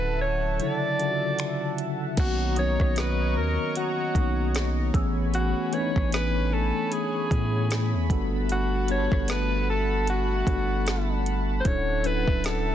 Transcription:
Already playing: 808-style bass D1, tine electric piano D3 F#3 C#4 E4, analog synth pad A4 E5 F#5 A5, alto saxophone B4
0.21 alto saxophone C#5
0.59 tine electric piano C#3 D3 F#3 E4, alto saxophone D5, closed hi-hat
0.99 tine electric piano C#3 D3 F#3 F4, closed hi-hat
1.07 tine electric piano F#4
1.39 finger snap, closed hi-hat
1.78 closed hi-hat
2.17 808-style bass B1, tine electric piano D#3 A#3 B3 C#4 F#4, alto saxophone F#4, analog synth pad C#5 D#5 A#5 C#6, kick, closed hi-hat, crash
2.56 tine electric piano D#3 F#3 B3 C#4 F#4, alto saxophone C#5, celesta D#6, closed hi-hat
2.80 808-style bass B1, kick, cross-stick
2.96 alto saxophone B4, snare, closed hi-hat
3.36 808-style bass D#2, alto saxophone A#4
3.75 alto saxophone F#4, closed hi-hat
4.15 808-style bass B1, tine electric piano D#3 A#3 B3 C#4 D#4, kick, closed hi-hat
4.55 snare, closed hi-hat
4.93 808-style bass A1, tine electric piano E3 A3 B3 C#4 G#4, analog synth pad A3 C#5 G#5 B5, celesta E6, kick, closed hi-hat
5.34 alto saxophone F#4, closed hi-hat
5.72 tine electric piano E3 A3 B3 C#4 D4, alto saxophone C#5, closed hi-hat
5.81 tine electric piano D#4
5.96 808-style bass A1, kick, cross-stick
6.12 alto saxophone B4, snare, closed hi-hat
6.53 alto saxophone A4
6.92 alto saxophone G#4, closed hi-hat
7.31 808-style bass A2, tine electric piano E3 A3 B3 C#4 G#4, kick, closed hi-hat
7.71 snare, closed hi-hat
7.94 808-style bass E2
8.10 808-style bass G1, tine electric piano G3 B3 D4 F#4 A4, analog synth pad F#5 A5, kick, closed hi-hat
8.49 alto saxophone F#4, closed hi-hat
8.88 tine electric piano G3 B3 D4 F#4 G4, alto saxophone C#5, closed hi-hat
8.98 tine electric piano A4
9.12 808-style bass G1, kick, cross-stick
9.28 alto saxophone B4, snare, closed hi-hat
9.70 alto saxophone A4
10.07 alto saxophone F#4, closed hi-hat
10.47 808-style bass G1, tine electric piano G3 B3 D4 F#4 A4, kick, closed hi-hat
10.87 snare, closed hi-hat
11.26 closed hi-hat
11.61 alto saxophone C5
11.65 808-style bass D1, tine electric piano F#3 C#4 D4 E4 A4, analog synth pad A4 E5 A5, alto saxophone C#5, kick, closed hi-hat
12.04 tine electric piano F#3 C#4 D4 E4 B4, alto saxophone B4, closed hi-hat
12.28 808-style bass D1, kick
12.44 alto saxophone A4, snare, closed hi-hat

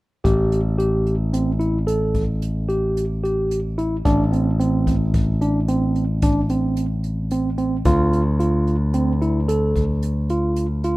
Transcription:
0.24 picked electric bass A1, tine electric piano G4, kick, closed hi-hat
0.52 closed hi-hat
0.79 tine electric piano G4, closed hi-hat
1.06 closed hi-hat
1.33 tine electric piano C4, closed hi-hat
1.59 tine electric piano E4, closed hi-hat
1.87 tine electric piano A4, closed hi-hat
2.14 kick, closed hi-hat
2.42 closed hi-hat
2.69 tine electric piano G4, closed hi-hat
2.97 closed hi-hat
3.24 tine electric piano G4, closed hi-hat
3.51 closed hi-hat
3.78 tine electric piano E4, closed hi-hat
4.05 picked electric bass A1, tine electric piano D4, kick, closed hi-hat
4.32 tine electric piano C4, closed hi-hat
4.60 tine electric piano C4, closed hi-hat
4.87 kick, closed hi-hat
5.14 kick, closed hi-hat
5.41 tine electric piano D4, closed hi-hat
5.68 tine electric piano C4, closed hi-hat
5.95 closed hi-hat
6.22 tine electric piano D4, kick, closed hi-hat
6.49 tine electric piano C4, closed hi-hat
6.77 closed hi-hat
7.04 closed hi-hat
7.31 tine electric piano C4, closed hi-hat
7.58 tine electric piano C4, closed hi-hat
7.85 picked electric bass D2, tine electric piano F4, kick, closed hi-hat
8.13 closed hi-hat
8.40 tine electric piano F4, closed hi-hat
8.67 closed hi-hat
8.94 tine electric piano C4, closed hi-hat
9.22 tine electric piano E4, closed hi-hat
9.48 tine electric piano A4, closed hi-hat
9.76 kick, closed hi-hat
10.02 closed hi-hat
10.29 tine electric piano F4, closed hi-hat
10.56 closed hi-hat
10.84 tine electric piano F4, closed hi-hat

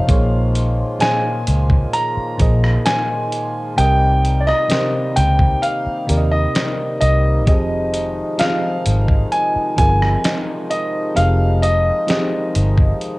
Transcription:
Already playing: fm electric piano C3 F3 A4 C#5 D#5, harmonium D#3 F3, grand piano F5
0.07 fingered electric bass A#1, fm electric piano A#2 A#3 G#4 C5, harmonium G#3 A#3 F4, kick, closed hi-hat
0.11 fm electric piano C#5
0.55 closed hi-hat
0.99 fm electric piano A#2 A#3 G#4 C5 D#5, grand piano G#5, snare, closed hi-hat
1.47 fingered electric bass C#2, closed hi-hat
1.70 kick
1.93 grand piano A#5, closed hi-hat
2.17 muted fingered electric bass stroke
2.38 fingered electric bass A#1, fm electric piano A#2 A#3 G#4 C5, kick, closed hi-hat
2.42 fm electric piano D#5
2.64 cross-stick
2.86 grand piano G#5, snare, closed hi-hat
3.32 closed hi-hat
3.76 fingered electric bass C2, fm electric piano C3 C4 G4 A#4, harmonium C3 D#3 G3 D#4, grand piano G5, closed hi-hat
3.80 fm electric piano D#5
4.25 closed hi-hat
4.41 grand piano D5
4.47 grand piano D#5, cross-stick
4.68 fm electric piano C3 C4 G4 A#4, snare, closed hi-hat
4.72 fm electric piano C5
5.16 fingered electric bass C#2, grand piano G5, closed hi-hat
5.39 kick
5.62 grand piano F5, closed hi-hat
5.86 muted fingered electric bass stroke
6.07 fingered electric bass D#2, fm electric piano C3 C4 G4 A#4, closed hi-hat
6.11 fm electric piano D5
6.17 fm electric piano D#5
6.31 grand piano D#5
6.55 snare, closed hi-hat
7.01 fingered electric bass C2, grand piano D#5, closed hi-hat
7.45 fingered electric bass F1, fm electric piano F3 C4 G4 G#4 D#5, harmonium F3 G#3 D#4, synth bell D#5, kick, closed hi-hat
7.94 closed hi-hat
8.38 fm electric piano F3 C4 F4 G#4 D#5, grand piano F5, snare, closed hi-hat
8.86 fingered electric bass G#1, closed hi-hat
9.08 kick
9.32 grand piano G#5, closed hi-hat
9.56 muted fingered electric bass stroke
9.76 fingered electric bass G1, fm electric piano F3 C4 F4 G#4, grand piano G#5, kick, closed hi-hat
9.80 fm electric piano A#4
10.02 cross-stick
10.24 synth bell D#5, snare, closed hi-hat
10.70 grand piano D#5, closed hi-hat
11.15 fingered electric bass F1, fm electric piano F3 C4 G4 G#4, grand piano F5, closed hi-hat
11.19 fm electric piano F5
11.62 grand piano D#5, closed hi-hat
12.07 fm electric piano F3 C4 G4 G#4, snare, closed hi-hat
12.11 fm electric piano D#5
12.55 fingered electric bass G1, closed hi-hat
12.78 kick
13.01 closed hi-hat

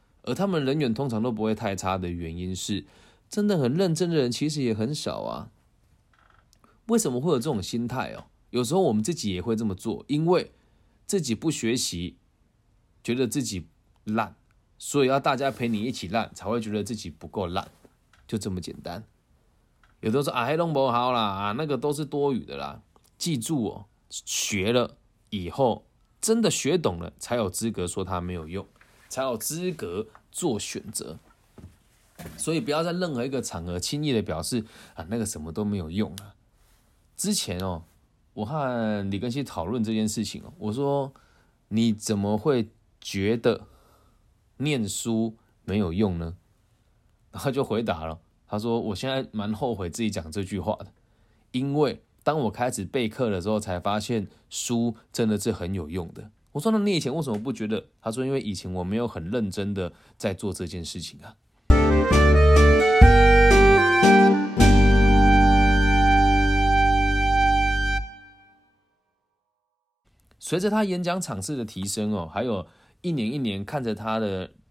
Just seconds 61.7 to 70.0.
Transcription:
Already playing: steel-string acoustic guitar A3 C4 D4 G4, clarinet G4
61.70 upright bass D2, accordion A4
61.89 accordion C5
62.03 clarinet A#4
62.10 upright bass D2, steel-string acoustic guitar A3 C4 D4 F#4, clarinet A4, accordion D5, snare, ride
62.34 accordion D#5
62.55 steel-string acoustic guitar A3 C4 D4 F#4, accordion D5, snare, ride
62.79 accordion F#5, ride
63.01 upright bass G1, clarinet A#4, accordion G5, kick, ride
63.50 steel-string acoustic guitar G3 A#3 D4 G4, clarinet G4, snare, ride
63.78 clarinet F4
64.02 steel-string acoustic guitar G3 A#3 D4 G4, clarinet G4, snare, ride
64.33 clarinet D4
64.57 upright bass G1, steel-string acoustic guitar G3 A#3 D4, clarinet D4, accordion G5, snare, crash
64.61 steel-string acoustic guitar G4

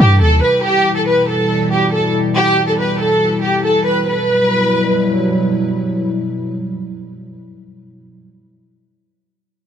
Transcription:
Already playing: analog synth pad C3 E3 G3 E4
0.00 808-style bass G2, violin section G4
0.21 808-style bass D#2, violin section A4
0.42 violin section B4
0.64 analog synth pad B2 E3 G3 E4, violin section G4
0.96 violin section A4
1.07 violin section B4
1.29 violin section A4
1.71 violin section G4
1.92 violin section A4
2.35 violin section G4
2.67 violin section A4
2.78 violin section B4
3.00 violin section A4
3.42 violin section G4
3.64 violin section A4
3.85 violin section B4
4.07 analog synth pad B2 F#3 G3 E4, violin section B4

